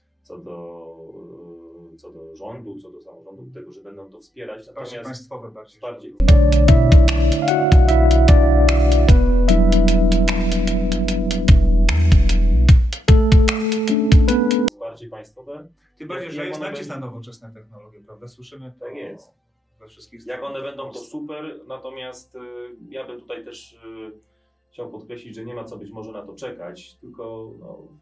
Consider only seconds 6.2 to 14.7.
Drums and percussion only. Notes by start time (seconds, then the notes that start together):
6.29 kick, closed hi-hat
6.52 closed hi-hat
6.68 kick, closed hi-hat
6.92 kick, closed hi-hat
7.08 finger snap, closed hi-hat
7.32 closed hi-hat
7.48 closed hi-hat
7.72 kick, closed hi-hat
7.89 closed hi-hat
8.11 closed hi-hat
8.28 kick, closed hi-hat
8.69 finger snap, closed hi-hat
8.92 closed hi-hat
9.09 kick, closed hi-hat
9.49 closed hi-hat
9.72 closed hi-hat
9.88 closed hi-hat
10.12 closed hi-hat
10.28 finger snap, closed hi-hat
10.52 closed hi-hat
10.67 closed hi-hat
10.92 closed hi-hat
11.08 closed hi-hat
11.31 closed hi-hat
11.48 kick, closed hi-hat
11.89 finger snap, closed hi-hat
12.12 kick, closed hi-hat
12.29 closed hi-hat
12.69 kick, closed hi-hat
12.93 closed hi-hat
13.08 kick, closed hi-hat
13.32 kick, closed hi-hat
13.48 finger snap, closed hi-hat
13.72 closed hi-hat
13.88 closed hi-hat
14.12 kick, closed hi-hat
14.28 closed hi-hat
14.51 closed hi-hat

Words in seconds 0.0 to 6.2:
co, do, co do rządu, co do samorządu, tego, że będą to wspierać. Wsparcie Natomiast państwowe bardziej. wsparcie, było.